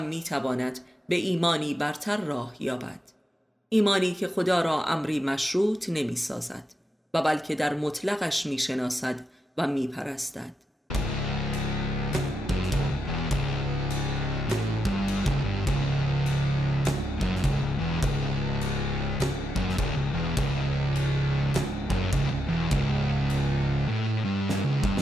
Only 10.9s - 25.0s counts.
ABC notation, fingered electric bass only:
X:1
M:4/4
L:1/16
Q:"Swing" 1/4=102
K:C#m
V:1 name="Fingered electric bass" clef=bass
C,,,8 C,,,2 F,,,2 C,,, C,,, E,,,2 | C,,,8 A,,,2 =G,,,3 C,,, G,,,2 | C,,,8 C,,,2 F,,,2 C,,, C,,, E,,,2 | C,,,8 C,,,2 F,,,2 C,,, C,,, E,,,2 |
C,,,8 C,,,2 F,,,2 C,,, C,,, E,,,2 | C,,,8 z8 |]